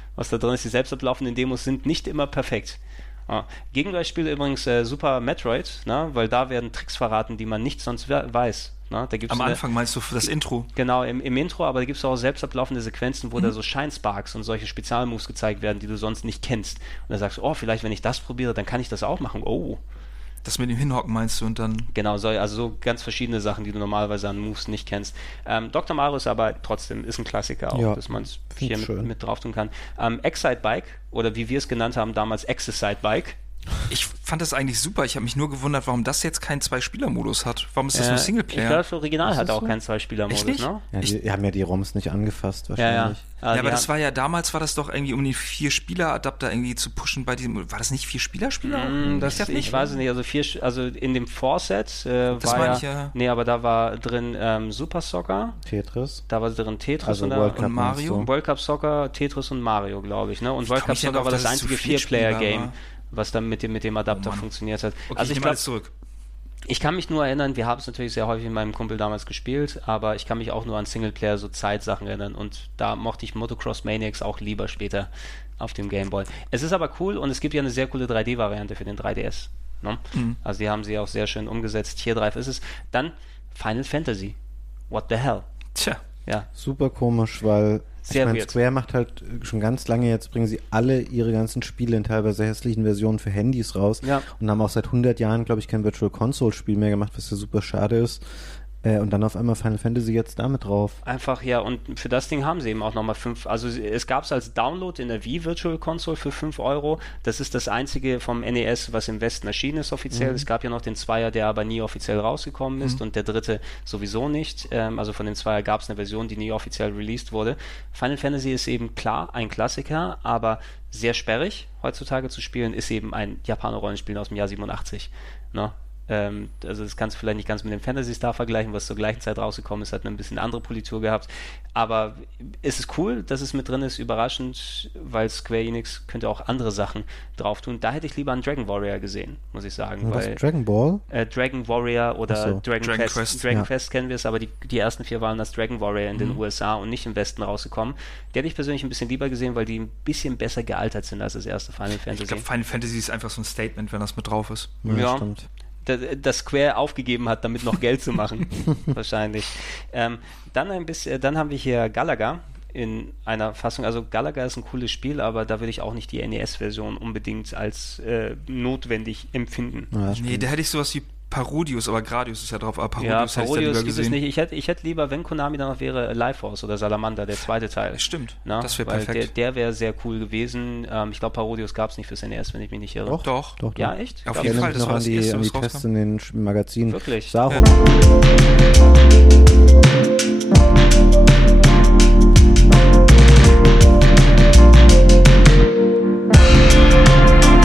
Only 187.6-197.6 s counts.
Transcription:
187.60 187.63 A3 medium
187.60 188.69 A3 medium
187.60 187.65 C4 medium
187.60 187.68 D4 medium
187.60 187.71 F4 medium
187.65 188.72 D1 loud
187.65 188.70 C4 medium
187.65 188.72 D4 medium
187.65 187.99 A4 medium
187.65 kick loud
187.65 closed hi-hat medium
187.65 maracas soft
187.71 188.73 F4 medium
187.86 snare soft
187.86 maracas soft
188.02 188.52 C5 medium
188.02 kick medium
188.02 closed hi-hat medium
188.02 maracas medium
188.22 snare soft
188.22 maracas soft
188.38 snare loud
188.38 closed hi-hat medium
188.38 maracas soft
188.58 189.06 C5 medium
188.58 snare soft
188.58 maracas soft
188.72 189.80 C2 medium
188.72 190.50 A3 medium
188.72 190.52 C4 medium
188.72 closed hi-hat medium
188.72 maracas medium
188.78 190.53 D4 medium
188.78 190.54 F4 medium
188.95 snare soft
188.95 maracas soft
189.11 189.61 A4 medium
189.11 closed hi-hat medium
189.11 maracas soft
189.31 closed hi-hat soft
189.31 maracas soft
189.47 kick medium
189.47 closed hi-hat medium
189.47 maracas medium
189.67 190.15 C5 medium
189.67 maracas soft
189.83 snare loud
189.83 closed hi-hat medium
189.83 maracas medium
190.04 maracas soft
190.19 closed hi-hat medium
190.19 maracas medium
190.41 maracas soft
190.51 191.58 G3 medium
190.51 191.59 A#3 medium
190.51 kick loud
190.51 closed hi-hat medium
190.51 maracas soft
190.55 192.52 D#1 loud
190.55 191.61 D4 medium
190.55 191.06 D5 medium
190.60 191.62 F4 loud
190.76 snare soft
190.76 maracas soft
190.91 closed hi-hat medium
190.91 maracas medium
191.12 191.60 D5 medium
191.12 maracas soft
191.27 snare loud
191.27 closed hi-hat medium
191.27 maracas soft
191.48 maracas soft
191.60 192.66 G3 medium
191.60 192.68 A#3 medium
191.60 closed hi-hat medium
191.64 192.69 D4 medium
191.64 snare loud
191.64 maracas medium
191.68 192.71 F4 medium
191.84 maracas soft
192.00 closed hi-hat medium
192.00 maracas soft
192.21 maracas soft
192.36 kick medium
192.36 closed hi-hat medium
192.36 maracas medium
192.56 193.05 F1 medium
192.56 closed hi-hat soft
192.56 maracas soft
192.70 192.94 G3 medium
192.70 192.95 A#3 medium
192.70 192.96 D4 medium
192.70 193.06 C5 medium
192.70 snare loud
192.70 closed hi-hat medium
192.70 maracas soft
192.75 192.96 F4 loud
192.93 maracas soft
193.08 193.41 A#1 medium
193.08 193.42 A#4 medium
193.08 snare medium
193.08 closed hi-hat medium
193.08 maracas medium
193.18 snare medium
193.18 closed hi-hat medium
193.28 snare medium
193.28 closed hi-hat medium
193.28 maracas soft
193.36 snare medium
193.36 closed hi-hat medium
193.40 194.47 G3 medium
193.40 194.48 A#3 medium
193.40 closed hi-hat medium
193.44 194.50 D#1 medium
193.44 194.50 D4 medium
193.44 193.78 A#4 medium
193.44 kick loud
193.44 maracas soft
193.49 194.51 F4 loud
193.65 snare soft
193.65 maracas soft
193.81 194.32 D5 loud
193.81 kick medium
193.81 closed hi-hat medium
193.81 maracas medium
194.02 snare soft
194.02 maracas soft
194.17 snare loud
194.17 closed hi-hat medium
194.17 maracas soft
194.38 194.85 D5 medium
194.38 snare soft
194.38 maracas soft
194.50 194.89 A#1 loud
194.50 195.57 G3 medium
194.50 195.58 A#3 medium
194.50 closed hi-hat medium
194.50 maracas medium
194.55 195.59 D4 medium
194.55 195.61 F4 medium
194.73 snare soft
194.73 maracas soft
194.89 195.62 F1 medium
194.89 195.39 C5 medium
194.89 closed hi-hat medium
194.89 maracas soft
195.09 closed hi-hat soft
195.09 maracas soft
195.25 snare loud
195.25 closed hi-hat medium
195.25 maracas medium
195.45 195.93 A#4 medium
195.45 snare loud
195.45 closed hi-hat medium
195.45 maracas soft
196.30 197.64 D1 loud
196.30 197.36 A3 medium
196.30 197.38 C4 medium
196.30 196.45 D4 medium
196.30 kick loud
196.30 impact medium
196.30 maracas medium
196.34 197.64 D3 medium
196.34 197.64 F3 medium
196.34 197.64 C4 medium
196.34 197.39 D4 medium
196.34 197.64 F4 medium
196.34 196.85 C5 medium
196.34 closed hi-hat medium
196.34 crash medium
196.39 197.41 F4 loud
196.54 snare soft
196.54 maracas soft
196.70 197.04 D4 medium
196.70 closed hi-hat medium
196.70 maracas medium
196.90 197.38 C5 medium
196.90 maracas soft
197.06 197.25 F4 loud
197.06 snare loud
197.06 closed hi-hat medium
197.06 maracas soft
197.27 maracas soft
197.39 197.64 A3 medium
197.39 197.64 C4 medium
197.39 closed hi-hat medium
197.43 197.54 D4 medium
197.43 197.64 D4 medium
197.43 maracas medium
197.47 197.64 F4 loud

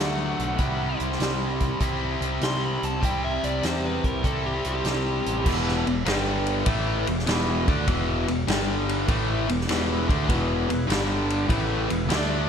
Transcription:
0.00 0.33 D2 medium
0.00 0.57 D3 medium
0.00 0.58 F#3 medium
0.00 0.58 A3 medium
0.00 0.59 D4 medium
0.00 0.97 F#5 medium
0.39 0.56 B1 medium
0.39 closed hi-hat medium
0.57 0.94 C2 medium
0.57 1.79 C3 medium
0.57 1.80 G3 medium
0.57 1.82 C4 medium
0.57 1.82 E4 medium
0.57 kick loud
0.57 closed hi-hat medium
1.00 1.17 C2 medium
1.00 closed hi-hat medium
1.12 snare soft
1.19 1.72 C2 medium
1.19 snare loud
1.19 closed hi-hat medium
1.60 kick medium
1.60 closed hi-hat medium
1.79 2.16 C2 medium
1.79 2.99 C3 medium
1.79 3.00 G3 medium
1.79 3.01 C4 medium
1.79 3.02 E4 medium
1.79 kick loud
1.79 closed hi-hat medium
2.21 2.38 C2 medium
2.21 closed hi-hat medium
2.41 2.77 C2 medium
2.41 2.63 C6 medium
2.41 snare loud
2.41 closed hi-hat medium
2.65 2.83 B5 medium
2.83 3.00 C2 medium
2.83 3.03 A5 medium
2.83 closed hi-hat medium
3.00 3.38 C2 medium
3.00 4.21 C3 medium
3.00 4.22 G3 medium
3.00 4.23 C4 medium
3.00 4.23 E4 medium
3.00 kick medium
3.00 closed hi-hat medium
3.05 3.24 G5 medium
3.24 3.44 E5 medium
3.43 3.61 C2 medium
3.43 3.64 D5 medium
3.43 closed hi-hat soft
3.63 3.98 E2 medium
3.63 3.85 C5 medium
3.63 snare loud
3.63 closed hi-hat medium
3.85 4.05 B4 medium
4.04 4.21 C2 medium
4.04 4.26 A#4 medium
4.04 kick medium
4.04 closed hi-hat medium
4.23 4.60 C2 medium
4.23 5.44 C3 medium
4.23 5.45 G3 medium
4.23 5.45 C4 medium
4.23 5.46 E4 medium
4.23 4.45 A4 medium
4.23 kick loud
4.23 closed hi-hat medium
4.46 4.65 G4 medium
4.64 4.82 C2 medium
4.64 5.45 G4 medium
4.64 closed hi-hat medium
4.84 5.20 C2 medium
4.84 snare loud
4.84 closed hi-hat medium
5.26 5.43 A1 medium
5.26 closed hi-hat medium
5.45 5.84 E1 loud
5.45 5.84 E2 medium
5.45 5.85 B2 medium
5.45 5.86 E3 medium
5.45 kick loud
5.45 crash loud
5.68 snare soft
5.85 6.05 E1 medium
5.85 6.05 E2 medium
5.85 6.02 B2 medium
5.85 ride medium
6.05 6.63 G1 medium
6.05 6.66 G2 loud
6.05 6.65 D3 loud
6.05 6.65 G3 loud
6.05 snare loud
6.05 ride medium
6.46 ride medium
6.65 7.05 A1 medium
6.65 7.06 A2 medium
6.65 7.06 E3 medium
6.65 7.07 A3 loud
6.65 kick loud
6.65 ride medium
7.07 7.26 E1 medium
7.07 7.23 E2 medium
7.07 7.24 B2 medium
7.07 ride medium
7.19 snare soft
7.27 7.65 E1 medium
7.27 7.67 E2 medium
7.27 7.67 B2 loud
7.27 7.67 E3 loud
7.27 snare loud
7.27 ride medium
7.67 7.86 D2 medium
7.67 7.87 D3 medium
7.67 7.87 A3 loud
7.67 7.88 D4 medium
7.67 kick loud
7.67 ride medium
7.87 8.26 E1 medium
7.87 8.27 E2 medium
7.87 8.27 B2 medium
7.87 8.27 E3 medium
7.87 kick loud
7.87 ride medium
8.27 8.46 E1 medium
8.27 8.44 E2 medium
8.27 8.44 B2 medium
8.27 ride medium
8.47 9.04 G1 loud
8.47 9.08 G2 loud
8.47 9.07 D3 loud
8.47 9.08 G3 loud
8.47 snare loud
8.47 ride medium
8.89 ride medium
9.07 9.46 A1 loud
9.07 9.47 A2 medium
9.07 9.48 E3 loud
9.07 9.48 A3 loud
9.07 kick loud
9.07 ride loud
9.47 9.67 E1 medium
9.47 9.64 E2 medium
9.47 9.64 B2 medium
9.47 ride medium
9.61 snare soft
9.68 10.07 E1 loud
9.68 10.08 E2 loud
9.68 10.08 B2 medium
9.68 10.08 E3 loud
9.68 snare loud
9.68 ride loud
10.08 10.28 D2 medium
10.08 10.28 D3 loud
10.08 10.28 A3 medium
10.08 10.28 D4 medium
10.08 kick loud
10.08 ride medium
10.28 10.67 E1 loud
10.28 10.68 E2 medium
10.28 10.68 B2 medium
10.28 10.68 E3 loud
10.28 10.89 B3 medium
10.28 10.89 E4 medium
10.28 10.89 G#4 medium
10.28 10.89 B4 medium
10.28 kick loud
10.28 ride loud
10.69 10.88 E1 medium
10.69 10.85 E2 medium
10.69 10.86 B2 medium
10.69 ride medium
10.87 11.45 G1 medium
10.87 11.48 G2 loud
10.87 11.47 D3 loud
10.87 11.48 G3 loud
10.87 11.49 G3 medium
10.87 11.49 D4 medium
10.87 11.49 G4 medium
10.87 11.49 D5 medium
10.87 ride loud
10.92 snare loud
11.30 ride medium
11.48 11.87 A1 medium
11.48 11.88 A2 medium
11.48 11.88 E3 loud
11.48 11.89 A3 loud
11.48 12.09 B3 medium
11.48 12.09 E4 medium
11.48 12.09 G#4 medium
11.48 12.09 B4 medium
11.48 kick loud
11.48 ride medium
11.89 12.08 E1 medium
11.89 12.05 E2 medium
11.89 12.08 B2 medium
11.89 ride medium
12.08 12.48 D2 loud
12.08 12.48 D3 loud
12.08 12.48 A3 loud
12.08 12.48 A3 medium
12.08 12.48 D4 loud
12.08 12.48 D4 medium
12.08 12.48 A4 medium
12.08 12.48 D5 medium
12.08 snare loud
12.08 ride medium

